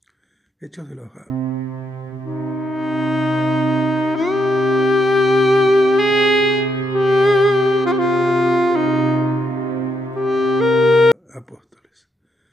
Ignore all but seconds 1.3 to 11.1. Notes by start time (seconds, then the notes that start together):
Already playing: C3
2.24 C3 D#4
4.15 G4
5.99 G#4
6.94 G4
7.86 F4
7.92 G4
7.99 F4
8.76 D#4
10.16 G4
10.61 A#4